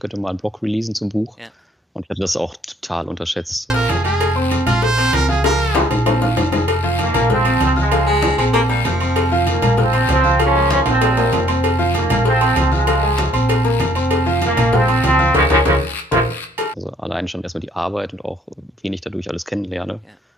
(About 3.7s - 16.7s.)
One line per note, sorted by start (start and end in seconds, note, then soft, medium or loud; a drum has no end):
3.70 3.86 A#1 loud
3.70 3.99 F4 medium
3.70 3.99 F5 medium
3.70 high conga soft
3.74 3.92 A#4 medium
3.74 3.99 F6 medium
3.74 cowbell medium
3.89 4.61 F1 loud
3.89 4.04 G#4 medium
3.89 cowbell medium
3.89 high conga medium
3.89 low agogo medium
3.89 short guiro medium
4.04 4.30 G#3 medium
4.04 4.30 G#4 medium
4.04 4.34 G#4 medium
4.04 4.30 G#5 medium
4.04 low agogo medium
4.04 short guiro medium
4.20 cowbell loud
4.20 high conga soft
4.20 low agogo loud
4.20 long guiro medium
4.35 4.61 C4 medium
4.35 4.61 C5 medium
4.35 4.61 C6 medium
4.35 high conga soft
4.51 cowbell medium
4.51 high conga medium
4.51 low agogo medium
4.51 short guiro medium
4.66 5.10 A#1 loud
4.66 4.92 F4 medium
4.66 4.85 F4 loud
4.66 4.92 F5 medium
4.66 4.92 F6 medium
4.66 cowbell medium
4.66 high conga soft
4.66 low conga medium
4.66 low agogo loud
4.66 short guiro medium
4.82 5.16 C5 loud
4.82 cowbell loud
4.82 high conga soft
4.82 long guiro medium
4.97 5.23 C4 medium
4.97 5.23 C5 medium
4.97 5.23 C6 medium
4.97 cowbell medium
4.97 high conga soft
4.97 low agogo medium
5.13 5.85 C#2 loud
5.13 5.29 A#4 loud
5.13 cowbell medium
5.13 high conga medium
5.13 low agogo loud
5.13 short guiro medium
5.28 5.41 F4 medium
5.28 5.43 G#4 medium
5.28 5.41 F5 medium
5.28 5.42 F6 medium
5.28 high conga medium
5.28 short guiro medium
5.44 5.70 F3 medium
5.44 5.70 F4 medium
5.44 5.88 A#4 medium
5.44 5.70 F5 medium
5.44 cowbell loud
5.44 high bongo loud
5.44 high conga soft
5.44 low agogo loud
5.44 long guiro medium
5.59 high conga soft
5.75 6.01 G#3 medium
5.75 6.01 G#4 medium
5.75 6.01 G#5 medium
5.75 cowbell medium
5.75 high bongo loud
5.75 high conga loud
5.75 low agogo medium
5.75 short guiro medium
5.90 6.34 A#1 medium
5.90 low bongo medium
5.90 high conga soft
5.90 low agogo loud
5.90 short guiro medium
6.06 6.19 C4 medium
6.06 6.19 C5 medium
6.06 6.19 C6 medium
6.06 cowbell loud
6.06 low bongo loud
6.06 high conga soft
6.06 low agogo loud
6.06 long guiro medium
6.21 6.47 F4 medium
6.21 6.47 F5 medium
6.21 6.47 F6 medium
6.21 cowbell medium
6.21 low bongo medium
6.21 high conga soft
6.37 7.09 F1 loud
6.37 cowbell medium
6.37 low bongo medium
6.37 high conga medium
6.37 low timbale medium
6.37 low agogo loud
6.37 short guiro medium
6.52 6.65 G#3 medium
6.52 6.66 G#4 medium
6.52 6.66 G#5 medium
6.52 low bongo loud
6.52 high conga medium
6.52 low agogo medium
6.52 short guiro medium
6.68 cowbell loud
6.68 high conga soft
6.68 low agogo loud
6.68 long guiro medium
6.83 7.09 F3 loud
6.83 7.09 F4 loud
6.83 7.09 F5 loud
6.83 high conga soft
6.99 7.29 D#3 medium
6.99 7.29 A#3 loud
6.99 cowbell medium
6.99 high conga medium
6.99 low agogo medium
6.99 short guiro medium
7.14 7.57 A#1 loud
7.14 7.27 A#3 medium
7.14 7.27 A#4 medium
7.14 7.27 A#5 medium
7.14 cowbell medium
7.14 high conga soft
7.14 low conga medium
7.14 low agogo loud
7.14 short guiro medium
7.29 7.78 F3 medium
7.29 7.60 C4 loud
7.29 7.42 F4 medium
7.29 7.43 F5 medium
7.29 7.43 F6 medium
7.29 cowbell loud
7.29 high conga soft
7.29 low conga medium
7.29 long guiro medium
7.45 7.71 C4 medium
7.45 7.71 C5 medium
7.45 7.71 C6 medium
7.45 cowbell medium
7.45 high conga soft
7.45 low agogo medium
7.60 8.33 C#2 loud
7.60 7.69 C4 loud
7.60 cowbell medium
7.60 high conga medium
7.60 low agogo loud
7.60 short guiro medium
7.76 8.36 F3 medium
7.76 8.06 G#3 medium
7.76 7.89 F4 medium
7.76 7.89 F5 medium
7.76 7.89 F6 medium
7.76 high conga medium
7.76 short guiro medium
7.91 8.05 F3 medium
7.91 8.05 F4 medium
7.91 8.05 F5 medium
7.91 cowbell loud
7.91 high conga soft
7.91 low agogo loud
7.91 long guiro medium
8.07 8.36 G#3 loud
8.07 8.33 G#3 medium
8.07 8.33 G#4 medium
8.07 8.33 G#5 medium
8.07 high conga soft
8.22 cowbell medium
8.22 high conga loud
8.22 low agogo medium
8.22 short guiro medium
8.38 8.82 A#1 loud
8.38 8.45 G#3 loud
8.38 8.64 C4 medium
8.38 8.64 C5 medium
8.38 8.64 C6 medium
8.38 high conga soft
8.38 low agogo medium
8.38 short guiro medium
8.53 8.60 A#3 loud
8.53 cowbell loud
8.53 high conga soft
8.53 low agogo loud
8.53 long guiro medium
8.69 8.84 G3 medium
8.69 8.95 A#3 medium
8.69 8.95 A#4 medium
8.69 8.95 A#5 medium
8.69 cowbell medium
8.69 high conga soft
8.84 9.57 F1 loud
8.84 9.35 F3 medium
8.84 cowbell medium
8.84 high conga medium
8.84 low timbale medium
8.84 low agogo medium
8.84 short guiro medium
9.00 9.26 C4 medium
9.00 9.26 C5 medium
9.00 9.26 C6 medium
9.00 low agogo medium
9.00 short guiro medium
9.16 cowbell loud
9.16 high conga soft
9.16 low agogo loud
9.16 long guiro medium
9.31 9.57 F3 loud
9.31 9.57 F4 loud
9.31 9.57 F5 loud
9.31 high conga soft
9.46 9.77 D#3 medium
9.46 9.77 A#3 medium
9.46 cowbell medium
9.46 high conga medium
9.46 low agogo medium
9.46 short guiro medium
9.62 10.05 A#1 medium
9.62 9.75 A#3 medium
9.62 9.75 A#4 medium
9.62 9.75 A#5 medium
9.62 cowbell medium
9.62 high conga soft
9.62 low conga medium
9.62 low agogo loud
9.62 short guiro medium
9.77 10.10 F3 medium
9.77 10.10 C4 loud
9.77 9.91 F4 medium
9.77 9.91 F5 medium
9.77 9.91 F6 medium
9.77 cowbell loud
9.77 high conga soft
9.77 low conga medium
9.77 long guiro medium
9.93 10.19 C4 medium
9.93 10.19 C5 medium
9.93 10.19 C6 medium
9.93 cowbell medium
9.93 high conga soft
9.93 low agogo medium
10.08 10.80 C#2 loud
10.08 10.39 F3 medium
10.08 10.39 C4 loud
10.08 cowbell medium
10.08 high conga medium
10.08 low timbale medium
10.08 low agogo loud
10.08 short guiro medium
10.24 10.37 F4 medium
10.24 10.37 F5 medium
10.24 10.37 F6 medium
10.24 high conga medium
10.24 short guiro medium
10.39 10.52 F3 medium
10.39 10.88 F3 medium
10.39 10.99 A#3 medium
10.39 10.70 C#4 loud
10.39 10.52 F4 medium
10.39 10.53 F5 medium
10.39 cowbell loud
10.39 high conga soft
10.39 low agogo loud
10.39 long guiro medium
10.55 10.81 G#3 medium
10.55 10.81 G#4 medium
10.55 10.81 G#5 medium
10.55 high conga soft
10.70 10.79 C#4 loud
10.70 cowbell medium
10.70 high conga loud
10.70 low agogo medium
10.70 short guiro medium
10.85 11.29 A#1 loud
10.85 11.45 F3 medium
10.85 11.11 C4 medium
10.85 11.46 C4 loud
10.85 11.12 C5 medium
10.85 11.12 C6 medium
10.85 high conga soft
10.85 high timbale loud
10.85 low agogo medium
10.85 short guiro medium
11.01 cowbell loud
11.01 high conga soft
11.01 low timbale loud
11.01 low agogo loud
11.01 long guiro medium
11.17 11.42 A#3 medium
11.17 11.42 A#4 medium
11.17 11.43 A#5 medium
11.17 cowbell medium
11.17 high conga soft
11.17 low timbale loud
11.32 12.04 F1 loud
11.32 cowbell medium
11.32 high conga medium
11.32 low timbale medium
11.32 low agogo medium
11.32 short guiro medium
11.48 11.73 C4 medium
11.48 11.73 C5 medium
11.48 11.73 C6 medium
11.48 low timbale medium
11.48 low agogo medium
11.48 short guiro medium
11.63 cowbell loud
11.63 high conga soft
11.63 low agogo loud
11.63 long guiro medium
11.79 12.04 F3 loud
11.79 12.04 F4 loud
11.79 12.04 F5 loud
11.79 high conga soft
11.94 12.24 D#3 medium
11.94 12.24 A#3 medium
11.94 cowbell medium
11.94 high conga medium
11.94 low agogo medium
11.94 short guiro medium
12.09 12.53 A#1 loud
12.09 12.23 A#3 medium
12.09 12.23 A#4 medium
12.09 12.23 A#5 medium
12.09 cowbell medium
12.09 high conga soft
12.09 low conga medium
12.09 low agogo loud
12.09 short guiro medium
12.25 12.72 F3 medium
12.25 12.55 C4 loud
12.25 12.38 F4 medium
12.25 12.38 F5 medium
12.25 12.38 F6 medium
12.25 cowbell loud
12.25 high conga soft
12.25 long guiro medium
12.41 12.66 C4 medium
12.41 12.66 C5 medium
12.41 12.66 C6 medium
12.41 cowbell medium
12.41 high conga soft
12.41 low agogo medium
12.56 13.28 C#2 loud
12.56 12.71 C4 loud
12.56 cowbell medium
12.56 high conga medium
12.56 low timbale medium
12.56 low agogo loud
12.56 short guiro medium
12.72 13.30 F3 medium
12.72 13.01 G#3 medium
12.72 12.84 F4 medium
12.72 12.84 F5 medium
12.72 12.85 F6 medium
12.72 high conga medium
12.72 short guiro medium
12.87 13.00 F3 medium
12.87 13.00 F4 medium
12.87 13.00 F5 medium
12.87 cowbell loud
12.87 high conga soft
12.87 low agogo loud
12.87 long guiro medium
13.03 13.28 G#3 medium
13.03 13.28 G#4 medium
13.03 13.28 G#5 medium
13.03 high conga soft
13.18 cowbell medium
13.18 high conga loud
13.18 low agogo medium
13.18 short guiro medium
13.33 13.76 A#1 medium
13.33 13.59 C4 medium
13.33 13.59 C5 medium
13.33 13.59 C6 medium
13.33 high conga soft
13.33 low agogo medium
13.33 short guiro medium
13.49 cowbell loud
13.49 high conga soft
13.49 low agogo loud
13.49 long guiro medium
13.64 13.90 A#3 medium
13.64 13.90 A#4 medium
13.64 13.90 A#5 medium
13.64 cowbell medium
13.64 high conga soft
13.79 14.51 F1 loud
13.79 cowbell medium
13.79 high conga medium
13.79 low agogo loud
13.79 short guiro medium
13.95 14.21 C4 medium
13.95 14.21 C5 medium
13.95 14.21 C6 medium
13.95 low agogo medium
13.95 short guiro medium
14.11 cowbell loud
14.11 high conga soft
14.11 low agogo loud
14.11 long guiro medium
14.26 14.52 F3 loud
14.26 14.52 F4 loud
14.26 14.52 F5 loud
14.26 high conga soft
14.41 14.72 D#3 medium
14.41 14.72 A#3 loud
14.41 cowbell medium
14.41 high conga medium
14.41 low agogo medium
14.41 short guiro medium
14.57 15.00 A#1 loud
14.57 14.70 A#3 medium
14.57 14.70 A#4 medium
14.57 14.70 A#5 medium
14.57 cowbell medium
14.57 high conga soft
14.57 low conga medium
14.57 low agogo loud
14.57 short guiro medium
14.72 15.04 F3 medium
14.72 15.04 C4 loud
14.72 14.85 F4 medium
14.72 14.86 F5 medium
14.72 14.86 F6 medium
14.72 cowbell loud
14.72 high conga soft
14.72 low conga medium
14.72 long guiro medium
14.88 15.14 C4 medium
14.88 15.14 C5 medium
14.88 15.14 C6 medium
14.88 cowbell medium
14.88 high conga soft
14.88 low agogo medium
15.03 15.32 C#2 loud
15.03 15.33 F3 medium
15.03 15.33 C4 loud
15.03 cowbell medium
15.03 high conga medium
15.03 low timbale medium
15.03 low agogo loud
15.03 short guiro medium
15.19 15.32 F4 medium
15.19 15.32 F5 medium
15.19 15.32 F6 medium
15.19 high conga medium
15.19 short guiro medium
15.34 15.46 C#2 loud
15.34 15.42 C#3 loud
15.34 15.43 F3 loud
15.34 15.43 G#3 loud
15.34 15.44 G#4 medium
15.34 15.44 A#4 loud
15.34 15.44 C#5 medium
15.34 cowbell loud
15.34 high conga loud
15.34 high timbale loud
15.34 long guiro loud
15.50 15.61 C#2 loud
15.50 15.58 C#3 loud
15.50 15.58 F3 loud
15.50 15.58 G#3 loud
15.50 15.60 G#4 loud
15.50 15.60 A#4 loud
15.50 15.60 C#5 loud
15.50 cowbell loud
15.50 high conga loud
15.50 high timbale loud
15.50 long guiro loud
15.65 15.77 C#2 medium
15.65 15.73 C#3 loud
15.65 15.74 F3 medium
15.65 15.74 G#3 loud
15.65 15.75 G#4 loud
15.65 15.75 A#4 loud
15.65 15.75 C#5 loud
15.65 cowbell loud
15.65 high conga loud
15.65 high timbale loud
15.65 long guiro loud
16.11 16.23 A#1 medium
16.11 16.20 C3 medium
16.11 16.20 F3 medium
16.11 16.20 A#3 medium
16.11 16.22 F4 loud
16.11 16.22 A#4 loud
16.11 16.22 C5 loud
16.11 cowbell loud
16.11 high conga loud
16.11 high timbale loud
16.11 long guiro loud
16.58 cowbell loud
16.58 high conga soft
16.58 low agogo loud
16.58 long guiro medium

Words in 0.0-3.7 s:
könnte mal einen Blog releasen zum Buch. Ja. Und ich hatte das auch total unterschätzt.